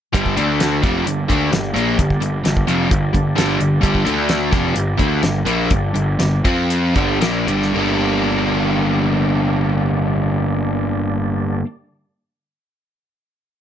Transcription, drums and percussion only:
0.14 kick loud
0.14 closed hi-hat medium
0.26 kick medium
0.37 closed hi-hat medium
0.60 snare medium
0.60 closed hi-hat medium
0.84 kick loud
0.84 snare soft
0.84 closed hi-hat medium
1.07 closed hi-hat medium
1.30 kick medium
1.30 closed hi-hat medium
1.53 snare loud
1.53 closed hi-hat loud
1.76 closed hi-hat medium
1.99 kick loud
1.99 closed hi-hat medium
2.10 kick medium
2.22 closed hi-hat medium
2.45 snare loud
2.45 closed hi-hat medium
2.57 kick medium
2.68 closed hi-hat medium
2.91 kick loud
2.91 closed hi-hat medium
3.14 kick medium
3.14 closed hi-hat medium
3.38 snare loud
3.38 closed hi-hat loud
3.60 closed hi-hat medium
3.83 kick loud
3.83 closed hi-hat medium
3.95 kick medium
4.07 closed hi-hat medium
4.29 snare loud
4.29 closed hi-hat medium
4.53 kick loud
4.53 snare soft
4.53 closed hi-hat medium
4.76 closed hi-hat loud
4.99 kick medium
4.99 closed hi-hat medium
5.23 snare loud
5.23 closed hi-hat loud
5.47 closed hi-hat medium
5.71 kick loud
5.71 closed hi-hat medium
5.96 closed hi-hat medium
6.20 snare loud
6.20 closed hi-hat medium
6.45 kick loud
6.45 closed hi-hat medium
6.70 closed hi-hat medium
6.96 kick medium
6.96 closed hi-hat medium
7.22 snare loud
7.22 closed hi-hat medium
7.48 closed hi-hat medium
7.62 snare soft

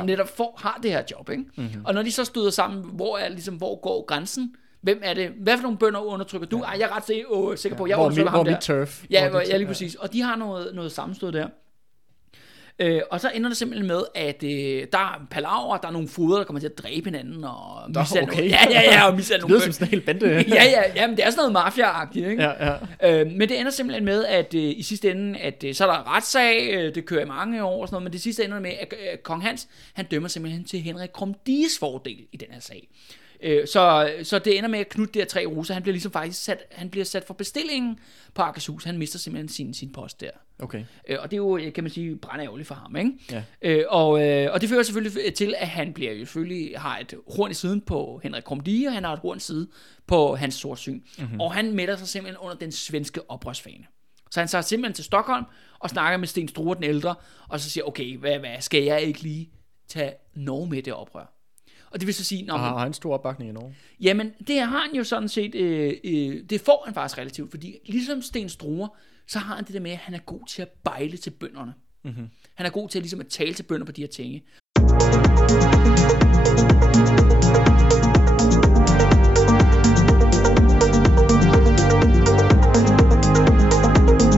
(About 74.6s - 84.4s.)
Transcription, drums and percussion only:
74.76 kick loud
74.76 shaker medium
74.88 shaker soft
75.00 open hi-hat medium
75.13 shaker medium
75.24 kick loud
75.24 shaker medium
75.37 shaker soft
75.49 open hi-hat medium
75.61 shaker medium
75.73 kick loud
75.73 shaker medium
75.85 shaker soft
75.97 open hi-hat medium
76.09 shaker medium
76.21 kick loud
76.21 shaker medium
76.34 shaker soft
76.45 open hi-hat medium
76.58 shaker medium
76.70 kick loud
76.70 shaker medium
76.82 shaker soft
76.94 open hi-hat loud
77.06 shaker medium
77.18 kick loud
77.18 shaker soft
77.30 shaker soft
77.42 open hi-hat medium
77.54 shaker medium
77.66 kick loud
77.66 shaker soft
77.79 shaker soft
77.91 open hi-hat loud
78.03 shaker medium
78.15 kick loud
78.15 shaker medium
78.27 shaker soft
78.39 open hi-hat medium
78.51 shaker medium
78.63 kick loud
78.63 shaker soft
78.75 shaker soft
78.87 open hi-hat loud
79.00 shaker medium
79.11 kick loud
79.11 shaker soft
79.24 shaker soft
79.36 open hi-hat medium
79.48 shaker medium
79.60 kick loud
79.60 shaker soft
79.72 shaker soft
79.84 open hi-hat loud
79.96 shaker medium
80.08 kick loud
80.08 shaker soft
80.21 shaker soft
80.32 open hi-hat medium
80.45 shaker medium
80.57 kick loud
80.57 shaker soft
80.69 shaker soft
80.81 open hi-hat loud
80.93 shaker medium
81.05 kick loud
81.05 shaker soft
81.17 shaker soft
81.29 open hi-hat medium
81.42 shaker medium
81.53 kick loud
81.53 shaker soft
81.66 shaker soft
81.78 open hi-hat loud
81.90 shaker medium
82.02 kick loud
82.02 shaker soft
82.14 shaker soft
82.26 open hi-hat medium
82.38 shaker medium
82.50 kick loud
82.50 shaker medium
82.63 shaker soft
82.74 open hi-hat loud
82.87 shaker medium
82.99 kick loud
82.99 shaker soft
83.11 shaker soft
83.23 open hi-hat medium
83.35 shaker medium
83.47 kick loud
83.47 shaker soft
83.59 shaker soft
83.71 open hi-hat medium
83.83 shaker medium
83.95 kick loud
83.95 shaker soft
84.08 shaker soft
84.20 open hi-hat medium
84.32 shaker medium

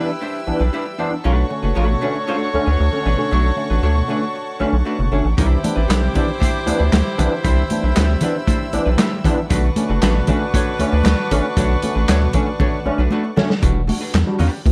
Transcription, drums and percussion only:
5.38 kick loud
5.38 closed hi-hat loud
5.64 closed hi-hat medium
5.64 high conga medium
5.90 snare loud
5.90 clap loud
5.90 closed hi-hat loud
5.90 muted conga soft
6.15 kick medium
6.15 closed hi-hat medium
6.15 low conga medium
6.42 kick medium
6.42 closed hi-hat medium
6.42 high conga medium
6.67 closed hi-hat medium
6.67 muted conga soft
6.67 high conga medium
6.92 snare loud
6.92 clap medium
6.92 closed hi-hat medium
6.92 high conga medium
7.19 closed hi-hat medium
7.19 muted conga soft
7.19 low conga loud
7.45 kick loud
7.45 closed hi-hat loud
7.70 closed hi-hat medium
7.70 high conga medium
7.96 snare loud
7.96 clap medium
7.96 closed hi-hat loud
8.21 closed hi-hat medium
8.21 low conga medium
8.48 kick medium
8.48 closed hi-hat medium
8.48 muted conga soft
8.48 high conga medium
8.73 closed hi-hat medium
8.73 high conga medium
8.98 snare loud
8.98 clap medium
8.98 closed hi-hat medium
8.98 high conga medium
9.24 kick medium
9.24 closed hi-hat medium
9.24 muted conga soft
9.24 low conga loud
9.50 kick loud
9.50 closed hi-hat loud
9.50 muted conga soft
9.76 closed hi-hat medium
9.76 muted conga soft
9.76 high conga medium
10.02 snare loud
10.02 clap medium
10.02 closed hi-hat medium
10.02 muted conga soft
10.27 kick medium
10.27 closed hi-hat medium
10.27 low conga medium
10.54 kick medium
10.54 closed hi-hat medium
10.54 muted conga soft
10.54 high conga medium
10.79 closed hi-hat medium
10.79 muted conga soft
10.79 high conga medium
11.04 snare loud
11.04 clap medium
11.04 closed hi-hat medium
11.04 muted conga soft
11.04 high conga medium
11.31 closed hi-hat medium
11.31 muted conga soft
11.31 low conga loud
11.57 kick loud
11.57 closed hi-hat medium
11.57 muted conga soft
11.82 closed hi-hat medium
11.82 high conga medium
12.08 snare loud
12.08 clap loud
12.08 closed hi-hat loud
12.33 kick medium
12.33 closed hi-hat medium
12.33 low conga medium
12.60 kick loud
12.60 muted conga soft
12.60 high conga medium
12.60 low conga medium
12.86 high conga medium
13.11 muted conga soft
13.11 high conga medium
13.37 snare medium
13.37 low conga loud
13.50 snare medium
13.63 kick loud
13.63 closed hi-hat loud
13.63 muted conga soft
13.89 open hi-hat medium
13.89 muted conga soft
13.89 high conga medium
14.14 snare loud
14.14 clap medium
14.14 closed hi-hat loud
14.14 muted conga soft
14.39 open hi-hat medium
14.39 muted conga soft
14.39 low conga medium
14.66 kick medium
14.66 closed hi-hat medium
14.66 high conga medium

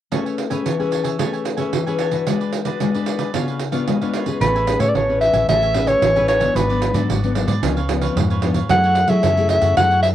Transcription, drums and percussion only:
0.12 pandeiro medium
0.26 pandeiro soft
0.38 pandeiro soft
0.51 pandeiro soft
0.66 pandeiro medium
0.80 pandeiro soft
0.92 pandeiro soft
1.04 pandeiro soft
1.19 pandeiro medium
1.34 pandeiro soft
1.45 pandeiro medium
1.58 pandeiro soft
1.73 pandeiro medium
1.87 pandeiro soft
1.99 pandeiro medium
2.11 pandeiro soft
2.27 pandeiro medium
2.41 pandeiro soft
2.53 pandeiro medium
2.65 pandeiro soft
2.80 pandeiro medium
2.95 pandeiro soft
3.06 pandeiro medium
3.19 pandeiro soft
3.34 pandeiro medium
3.48 pandeiro soft
3.60 pandeiro medium
3.72 pandeiro soft
3.88 pandeiro medium
4.02 pandeiro soft
4.14 pandeiro medium
4.26 pandeiro soft
4.41 pandeiro medium
4.56 pandeiro soft
4.67 pandeiro medium
4.80 pandeiro medium
4.95 pandeiro medium
5.09 pandeiro soft
5.21 pandeiro medium
5.33 pandeiro soft
5.49 pandeiro medium
5.62 pandeiro soft
5.74 pandeiro medium
5.87 pandeiro soft
6.02 pandeiro medium
6.16 pandeiro soft
6.28 pandeiro medium
6.41 pandeiro soft
6.56 pandeiro medium
6.70 pandeiro soft
6.82 pandeiro medium
6.94 pandeiro medium
7.10 pandeiro medium
7.24 pandeiro soft
7.35 pandeiro medium
7.48 pandeiro medium
7.63 pandeiro medium
7.77 pandeiro soft
7.89 pandeiro medium
8.02 pandeiro soft
8.17 pandeiro medium
8.30 pandeiro soft
8.42 pandeiro medium
8.54 pandeiro soft
8.69 pandeiro medium
8.84 pandeiro soft
8.95 pandeiro medium
9.08 pandeiro medium
9.23 pandeiro medium
9.37 pandeiro soft
9.49 pandeiro medium
9.61 pandeiro soft
9.77 pandeiro medium
9.91 pandeiro soft
10.03 pandeiro medium

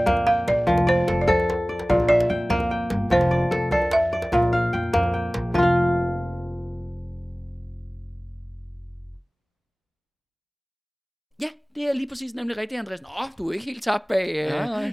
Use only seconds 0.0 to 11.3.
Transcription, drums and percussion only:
0.07 djembe slap medium
0.07 djembe bass medium
0.17 djembe tone medium
0.27 djembe slap soft
0.48 djembe slap medium
0.68 djembe bass medium
0.78 djembe slap medium
0.78 djembe tone medium
0.99 djembe slap soft
1.08 djembe slap medium
1.29 djembe bass medium
1.40 djembe tone medium
1.50 djembe slap medium
1.79 djembe slap medium
1.90 djembe bass medium
2.00 djembe tone medium
2.20 djembe slap medium
2.50 djembe slap medium
2.50 djembe bass medium
2.60 djembe slap soft
2.60 djembe tone medium
2.70 djembe slap soft
2.90 djembe slap medium
3.10 djembe slap soft
3.10 djembe bass medium
3.21 djembe slap medium
3.21 djembe tone soft
3.52 djembe slap medium
3.62 djembe slap soft
3.71 djembe bass medium
3.82 djembe tone medium
3.91 djembe slap medium
4.02 djembe slap soft
4.12 djembe slap soft
4.22 djembe slap medium
4.32 djembe slap soft
4.32 djembe bass medium
4.42 djembe tone medium
4.73 djembe slap soft
4.83 djembe slap soft
4.94 djembe slap medium
4.94 djembe bass medium
5.03 djembe tone medium
5.34 djembe slap medium
5.54 djembe bass medium

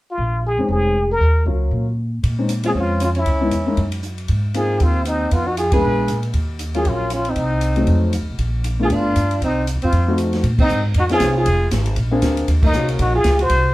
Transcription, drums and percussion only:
2.23 kick soft
2.23 ride medium
2.49 hi-hat pedal medium
2.49 ride medium
2.63 ride medium
2.75 kick soft
3.00 hi-hat pedal soft
3.00 ride medium
3.15 ride soft
3.26 kick soft
3.26 ride medium
3.51 hi-hat pedal soft
3.51 ride medium
3.77 kick soft
3.77 ride soft
3.92 ride medium
4.03 hi-hat pedal soft
4.18 ride soft
4.28 kick soft
4.28 ride soft
4.54 hi-hat pedal soft
4.54 ride medium
4.80 kick soft
4.80 ride soft
5.05 hi-hat pedal medium
5.05 ride medium
5.31 kick soft
5.31 ride medium
5.57 hi-hat pedal soft
5.57 ride medium
5.72 kick medium
5.72 ride medium
6.08 hi-hat pedal medium
6.08 ride soft
6.23 ride soft
6.33 kick soft
6.33 ride soft
6.59 hi-hat pedal soft
6.59 ride medium
6.74 ride soft
6.85 kick soft
6.85 ride soft
7.10 hi-hat pedal medium
7.10 ride medium
7.25 ride soft
7.36 kick soft
7.36 ride soft
7.61 hi-hat pedal soft
7.61 ride medium
7.76 ride soft
7.87 kick soft
7.87 ride soft
8.13 hi-hat pedal soft
8.13 ride medium
8.39 kick soft
8.39 ride medium
8.64 hi-hat pedal soft
8.64 ride soft
8.90 kick soft
8.90 ride soft
9.16 hi-hat pedal soft
9.16 ride medium
9.31 ride soft
9.42 kick soft
9.42 ride soft
9.67 hi-hat pedal soft
9.67 ride medium
9.82 ride soft
9.92 kick soft
9.92 ride soft
10.18 hi-hat pedal soft
10.18 ride soft
10.33 snare soft
10.33 ride soft
10.44 kick soft
10.44 ride medium
10.58 kick medium
10.58 crash medium
10.69 hi-hat pedal medium
10.94 kick soft
10.94 ride medium
11.09 snare soft
11.09 ride soft
11.20 kick soft
11.20 snare medium
11.20 hi-hat pedal soft
11.20 ride medium
11.46 kick soft
11.46 ride medium
11.71 kick soft
11.71 snare medium
11.71 hi-hat pedal medium
11.71 ride medium
11.86 ride soft
11.96 kick soft
11.96 ride medium
12.22 kick soft
12.22 snare medium
12.22 hi-hat pedal medium
12.22 ride medium
12.37 ride soft
12.48 kick soft
12.48 ride medium
12.63 kick medium
12.63 crash medium
12.73 hi-hat pedal soft
12.88 ride soft
12.99 kick soft
12.99 ride medium
13.24 kick soft
13.24 snare medium
13.24 hi-hat pedal soft
13.24 ride medium
13.39 ride soft
13.49 kick soft
13.49 ride medium

